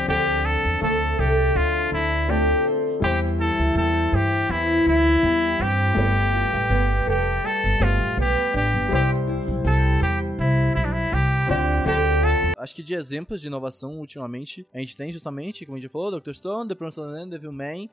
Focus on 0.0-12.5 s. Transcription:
Already playing: grand piano F3 C4 D5
0.08 upright bass D2, twelve-string acoustic guitar D3 A4, trumpet G4
0.45 trumpet A4
0.65 upright bass E2
0.81 upright bass D2, twelve-string acoustic guitar A3, trumpet A4
1.18 upright bass C2, trumpet G4, twelve-string acoustic guitar A4
1.55 upright bass D2, twelve-string acoustic guitar D3, trumpet F4
1.92 upright bass D2, trumpet E4
2.27 twelve-string acoustic guitar A3, grand piano C4 F4 D5, trumpet G4
2.65 twelve-string acoustic guitar C4
3.00 upright bass E2, twelve-string acoustic guitar E3 C5, grand piano G3 E4 C5, trumpet G4
3.38 twelve-string acoustic guitar E4, trumpet A4
3.59 upright bass D2
3.75 upright bass E2, twelve-string acoustic guitar G3, trumpet A4
4.13 upright bass G2, trumpet G4, twelve-string acoustic guitar C5
4.49 upright bass E2, twelve-string acoustic guitar E3, trumpet E4
4.87 upright bass D2, trumpet E4
5.23 upright bass E2, twelve-string acoustic guitar G3
5.60 upright bass G2, twelve-string acoustic guitar C4, trumpet G4
5.94 upright bass G1, twelve-string acoustic guitar G3 A4, grand piano A3 G4
5.98 grand piano B4
6.33 twelve-string acoustic guitar F4
6.54 upright bass A1, twelve-string acoustic guitar G4
6.70 upright bass G1, twelve-string acoustic guitar B3
7.07 upright bass F1, trumpet G4, twelve-string acoustic guitar A4
7.43 twelve-string acoustic guitar G3, trumpet A4
7.64 upright bass G1
7.80 upright bass G1, grand piano A3 G4 B4, trumpet F4
8.01 upright bass A1
8.17 upright bass B1, twelve-string acoustic guitar B3, trumpet G4
8.54 upright bass A1, twelve-string acoustic guitar D4, trumpet G4
8.74 upright bass G1
8.89 upright bass C2, twelve-string acoustic guitar C3 C5, grand piano G3 E4
8.93 trumpet G4, grand piano C5
9.27 twelve-string acoustic guitar E4
9.48 upright bass B1
9.64 upright bass C2, twelve-string acoustic guitar G3, trumpet A4
10.01 upright bass E2, trumpet G4, twelve-string acoustic guitar C5
10.39 upright bass C2, trumpet E4
10.75 upright bass B1, trumpet E4
10.84 trumpet D4
10.92 trumpet E4
11.11 upright bass C2, twelve-string acoustic guitar G3, trumpet G4
11.47 upright bass D2, twelve-string acoustic guitar D3, grand piano C4 F4, trumpet G4
11.51 grand piano D5
11.85 upright bass D2, twelve-string acoustic guitar D3 A4, trumpet G4
12.21 twelve-string acoustic guitar F4, trumpet A4
12.43 upright bass E2

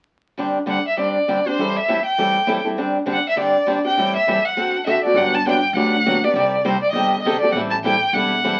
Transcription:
0.37 steel-string acoustic guitar D3 G3 C4 D4 G4
0.66 steel-string acoustic guitar D3 G3 C4 D4 G4, violin F#5
0.87 violin E5
0.97 steel-string acoustic guitar D3 G3 C4 D4 G4, violin D5
1.28 steel-string acoustic guitar D3 G3 C4 D4 G4
1.46 steel-string acoustic guitar C4 D4 G4, violin C5
1.58 steel-string acoustic guitar A2 E3 G3 C4 E4 A4
1.76 violin E5
1.88 steel-string acoustic guitar A2 E3 G3 C4 E4 A4
2.05 violin G5
2.18 steel-string acoustic guitar A2 E3 G3 C4 E4 A4
2.47 steel-string acoustic guitar A2 E3 G3 C4 E4 A4
2.65 steel-string acoustic guitar G3 C4 E4 A4
2.78 steel-string acoustic guitar D3 G3 C4 D4 G4
3.06 steel-string acoustic guitar D3 G3 C4 D4 G4
3.12 violin F#5
3.29 violin E5
3.36 steel-string acoustic guitar D3 G3 C4 D4 G4, violin D5
3.66 steel-string acoustic guitar D3 G3 C4 D4 G4
3.85 steel-string acoustic guitar C4 D4 G4, violin G5
3.97 steel-string acoustic guitar A2 E3 G3 C4 E4 A4
4.16 violin E5
4.27 steel-string acoustic guitar A2 E3 G3 C4 E4 A4
4.45 violin F#5
4.57 steel-string acoustic guitar D3 A3 C4 F#4 A4
4.86 steel-string acoustic guitar D3 A3 C4 F#4 A4, violin E5
5.04 steel-string acoustic guitar C4 F#4 A4, violin D5
5.14 upright bass G1, steel-string acoustic guitar D3 F#3 B3 D4 G4, violin F#5
5.34 violin A5
5.46 steel-string acoustic guitar D3 F#3 B3 D4 G4, violin G5
5.73 upright bass D2, steel-string acoustic guitar D3 F#3 B3 D4 G4, violin F#5
6.06 steel-string acoustic guitar D3 F#3 B3 D4 G4
6.24 steel-string acoustic guitar B3 D4 G4, violin D5
6.33 upright bass C2, steel-string acoustic guitar C3 D#3 G3 C4 G4 A4
6.65 steel-string acoustic guitar C3 D#3 G3 C4 G4 A4, violin C5
6.82 violin D5
6.91 upright bass G1, steel-string acoustic guitar C3 D#3 C4 G4, violin D#5
6.96 steel-string acoustic guitar G3 A4
7.22 steel-string acoustic guitar C3 D#3 G3 C4, violin D#5
7.26 steel-string acoustic guitar G4 A4
7.40 steel-string acoustic guitar G3 C4 G4 A4, violin D5
7.52 upright bass A1, steel-string acoustic guitar E3, violin F#5
7.56 steel-string acoustic guitar G3 C4 E4 A4
7.70 violin A5
7.84 steel-string acoustic guitar E3 G3 C4 E4 A4, violin G5
8.13 upright bass E1, steel-string acoustic guitar E3 G3 C4 E4 A4, violin F#5
8.44 steel-string acoustic guitar E3 G3 C4 E4 A4

